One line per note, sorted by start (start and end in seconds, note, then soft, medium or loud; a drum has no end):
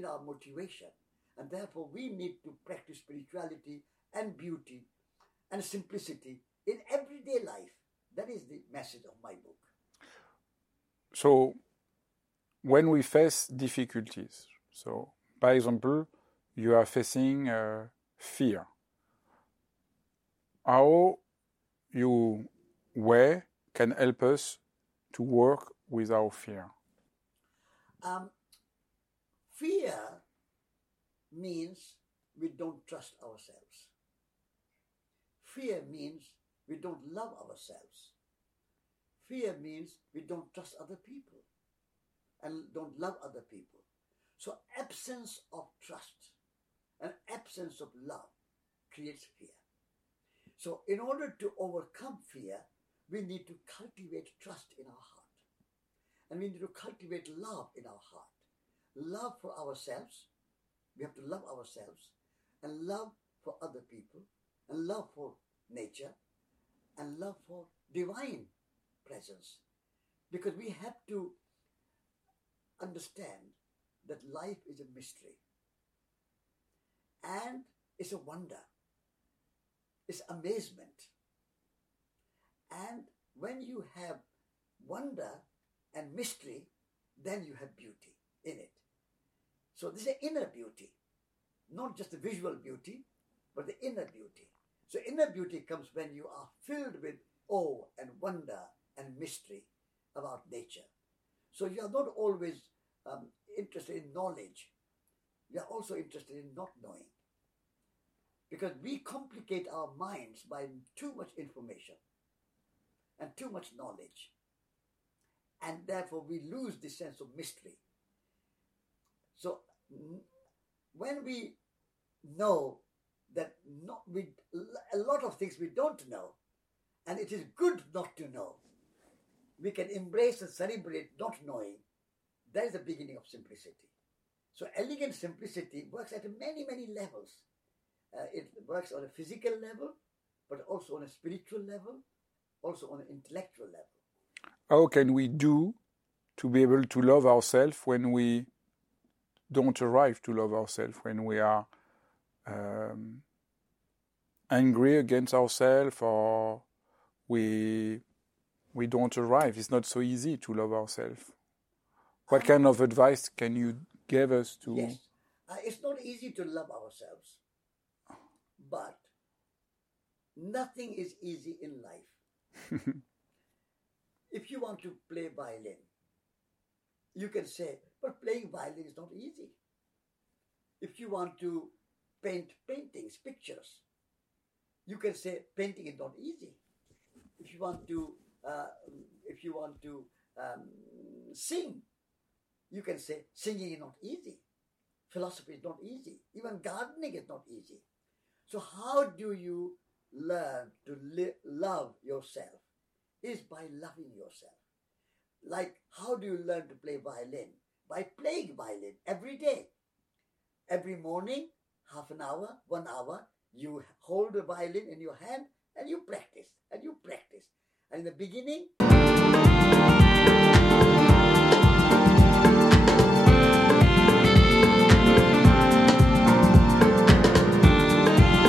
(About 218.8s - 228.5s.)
218.80 218.92 A#2 medium
218.80 218.92 F3 medium
218.80 218.92 B3 medium
218.80 218.90 D4 medium
218.80 223.23 D4 medium
218.80 218.92 B4 loud
218.89 219.57 D#3 medium
218.89 223.23 D#3 medium
218.89 223.23 G3 medium
218.89 219.57 A#3 medium
218.89 219.57 D4 medium
218.89 219.31 D4 medium
218.89 219.58 F4 medium
218.89 221.06 F4 medium
218.89 219.58 G4 medium
218.89 219.58 A4 medium
218.89 227.05 A5 medium
218.89 kick loud
218.89 low conga medium
218.89 shaker medium
219.07 shaker medium
219.17 high conga soft
219.17 shaker loud
219.33 219.48 D#4 medium
219.33 cross-stick medium
219.33 shaker soft
219.44 219.91 F4 loud
219.44 kick loud
219.44 low conga medium
219.44 shaker medium
219.61 high conga medium
219.61 shaker soft
219.71 220.17 D#3 medium
219.71 220.17 A#3 medium
219.71 220.17 D4 medium
219.71 220.18 F4 medium
219.71 220.18 G4 medium
219.71 220.18 A#4 medium
219.71 cross-stick medium
219.71 shaker loud
219.88 220.02 A#4 loud
219.88 high conga medium
219.88 shaker medium
219.99 220.54 G4 loud
219.99 kick loud
219.99 shaker medium
220.15 shaker medium
220.26 220.60 D#3 medium
220.26 220.60 A#3 medium
220.26 220.60 D4 medium
220.26 220.60 F4 medium
220.26 220.61 G4 medium
220.26 220.61 A4 medium
220.26 cross-stick loud
220.26 high conga medium
220.26 shaker medium
220.43 shaker soft
220.54 220.99 F4 medium
220.54 kick medium
220.54 clap medium
220.54 high conga medium
220.54 shaker medium
220.69 221.01 D#3 medium
220.69 221.01 A#3 medium
220.69 221.02 D4 medium
220.69 221.02 F4 medium
220.69 221.02 G4 medium
220.69 221.02 A4 medium
220.69 shaker medium
220.81 cross-stick medium
220.81 high conga medium
220.81 low conga medium
220.81 shaker medium
220.98 221.11 D4 medium
220.98 shaker soft
221.08 221.75 D#3 medium
221.08 221.76 A#3 medium
221.08 221.76 D4 medium
221.08 221.76 F4 medium
221.08 222.18 F4 loud
221.08 223.25 G4 medium
221.08 221.76 G4 medium
221.08 221.76 A#4 medium
221.08 kick loud
221.08 low conga medium
221.08 shaker medium
221.35 high conga soft
221.35 shaker loud
221.51 cross-stick medium
221.51 snare medium
221.51 shaker soft
221.63 kick loud
221.63 low conga medium
221.63 shaker medium
221.78 high conga medium
221.78 shaker soft
221.90 222.35 D#3 medium
221.90 222.35 A#3 medium
221.90 222.36 D4 medium
221.90 222.36 F4 medium
221.90 222.36 G4 medium
221.90 222.36 A#4 loud
221.90 shaker loud
222.06 high conga medium
222.06 shaker medium
222.18 kick loud
222.18 shaker medium
222.33 shaker medium
222.44 222.78 D#3 medium
222.44 222.78 A#3 medium
222.44 222.78 D4 medium
222.44 222.79 F4 medium
222.44 222.79 G4 medium
222.44 222.79 A4 medium
222.44 cross-stick medium
222.44 high conga medium
222.44 shaker medium
222.61 shaker soft
222.72 kick medium
222.72 clap medium
222.72 high conga medium
222.72 shaker medium
222.88 223.20 D#3 medium
222.88 223.20 A#3 medium
222.88 223.20 D4 medium
222.88 223.20 F4 medium
222.88 223.20 G4 medium
222.88 223.21 A4 loud
222.88 cross-stick loud
222.88 snare medium
222.88 shaker medium
222.99 cross-stick medium
222.99 snare medium
222.99 high conga medium
222.99 low conga medium
222.99 shaker medium
223.15 shaker soft
223.26 223.94 A#2 medium
223.26 227.05 C3 medium
223.26 223.94 F3 medium
223.26 227.05 A#3 medium
223.26 223.94 C4 medium
223.26 223.72 C4 loud
223.26 228.48 D4 medium
223.26 223.94 D4 medium
223.26 223.95 A4 medium
223.26 kick loud
223.26 low conga medium
223.26 shaker medium
223.43 shaker medium
223.53 high conga soft
223.53 shaker loud
223.69 223.83 D4 medium
223.69 cross-stick medium
223.69 shaker medium
223.81 224.26 F4 loud
223.81 kick loud
223.81 low conga medium
223.81 shaker medium
223.96 high conga medium
223.96 shaker soft
224.08 224.54 A#2 medium
224.08 224.54 F3 medium
224.08 224.54 C4 medium
224.08 224.54 D4 medium
224.08 224.54 A4 medium
224.08 cross-stick medium
224.08 shaker loud
224.24 224.35 A4 loud
224.24 high conga medium
224.24 shaker medium
224.35 224.92 A4 loud
224.35 kick loud
224.35 shaker medium
224.51 shaker medium
224.62 224.96 A#2 medium
224.62 224.96 F3 medium
224.62 224.97 C4 medium
224.62 224.97 D4 medium
224.62 224.97 A4 medium
224.62 cross-stick loud
224.62 high conga medium
224.62 shaker medium
224.79 shaker soft
224.90 225.35 F4 loud
224.90 kick medium
224.90 clap medium
224.90 high conga medium
224.90 shaker medium
225.05 225.38 A#2 medium
225.05 225.38 F3 medium
225.05 225.38 C4 medium
225.05 225.38 D4 medium
225.05 225.39 A4 medium
225.05 shaker medium
225.17 cross-stick medium
225.17 high conga medium
225.17 low conga medium
225.17 shaker medium
225.33 225.46 D4 medium
225.33 shaker soft
225.44 226.12 A#2 medium
225.44 226.12 F3 medium
225.44 226.54 C4 medium
225.44 226.12 C4 medium
225.44 226.13 D4 medium
225.44 225.53 F4 medium
225.44 kick loud
225.44 low conga medium
225.44 shaker medium
225.53 226.16 G4 medium
225.61 shaker medium
225.71 high conga soft
225.71 shaker loud
225.88 snare medium
225.88 shaker medium
225.99 kick loud
225.99 low conga medium
225.99 shaker medium
226.15 high conga medium
226.15 shaker soft
226.26 226.72 A#2 medium
226.26 226.72 F3 medium
226.26 226.72 C4 medium
226.26 226.72 D4 medium
226.26 226.73 A#4 loud
226.26 shaker loud
226.43 high conga medium
226.43 shaker medium
226.54 kick loud
226.54 shaker medium
226.70 shaker medium
226.81 227.06 A#2 medium
226.81 227.07 F3 medium
226.81 227.09 C4 medium
226.81 227.08 D4 medium
226.81 227.09 A4 loud
226.81 cross-stick loud
226.81 high conga medium
226.81 shaker medium
226.98 shaker medium
227.08 227.21 A#2 medium
227.08 227.21 F3 medium
227.08 227.62 G#3 medium
227.08 227.62 B3 medium
227.08 227.21 B3 medium
227.08 227.21 D4 medium
227.08 227.22 G#4 loud
227.08 227.63 A#4 medium
227.08 kick medium
227.08 clap medium
227.08 high conga medium
227.08 shaker medium
227.24 227.56 A#2 medium
227.24 227.56 F3 medium
227.24 227.56 B3 medium
227.24 227.57 D4 medium
227.24 227.57 F4 loud
227.24 cross-stick medium
227.24 snare medium
227.24 shaker medium
227.35 cross-stick medium
227.35 snare medium
227.35 high conga medium
227.35 low conga medium
227.35 shaker medium
227.52 shaker soft
227.62 228.30 D#3 medium
227.62 228.48 D#3 medium
227.62 228.48 G3 medium
227.62 228.30 A#3 medium
227.62 228.30 D4 medium
227.62 228.09 D4 medium
227.62 228.48 F4 medium
227.62 228.31 F4 medium
227.62 228.31 G4 medium
227.62 228.31 A4 medium
227.62 228.48 A5 medium
227.62 kick loud
227.62 low conga medium
227.62 shaker medium
227.79 shaker medium
227.90 high conga soft
227.90 shaker loud
228.06 228.20 D#4 medium
228.06 cross-stick medium
228.06 shaker soft
228.17 228.48 F4 loud
228.17 kick loud
228.17 low conga medium
228.17 shaker medium
228.33 high conga medium
228.33 shaker medium
228.44 228.48 D#3 medium
228.44 228.48 A#3 medium
228.44 228.48 D4 medium
228.44 cross-stick medium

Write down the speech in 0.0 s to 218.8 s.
our motivation. And therefore, we need to practice spirituality and beauty and simplicity in everyday life. That is the message of my book. So, when we face difficulties, so by example, you are facing uh, fear. How you way can help us to work with our fear? Um, fear means we don't trust ourselves. Fear means we don't love ourselves. Fear means we don't trust other people and don't love other people. So, absence of trust and absence of love creates fear. So, in order to overcome fear, we need to cultivate trust in our heart. And we need to cultivate love in our heart. Love for ourselves. We have to love ourselves. And love for other people. And love for nature. And love for divine presence. Because we have to understand that life is a mystery. And it's a wonder. It's amazement. And when you have wonder and mystery, then you have beauty in it. So this is inner beauty, not just the visual beauty, but the inner beauty. So inner beauty comes when you are filled with awe and wonder and mystery about nature. So you are not always um, interested in knowledge. You are also interested in not knowing. Because we complicate our minds by too much information and too much knowledge. And therefore, we lose the sense of mystery. So, when we know that not, we, a lot of things we don't know, and it is good not to know, we can embrace and celebrate not knowing. That is the beginning of simplicity. So, elegant simplicity works at many, many levels. Uh, it works on a physical level, but also on a spiritual level, also on an intellectual level. How can we do to be able to love ourselves when we don't arrive to love ourselves, when we are um, angry against ourselves or we we don't arrive. It's not so easy to love ourselves. What kind of advice can you give us to? Yes. Uh, it's not easy to love ourselves, but nothing is easy in life. if you want to play violin, you can say, but playing violin is not easy. If you want to paint paintings, pictures, you can say painting is not easy. If you want to, uh, if you want to um, sing, you can say singing is not easy. Philosophy is not easy. Even gardening is not easy. So how do you learn to li- love yourself? Is by loving yourself. Like how do you learn to play violin? By playing violin every day. Every morning, half an hour, one hour, you hold the violin in your hand and you practice and you practice. And in the beginning,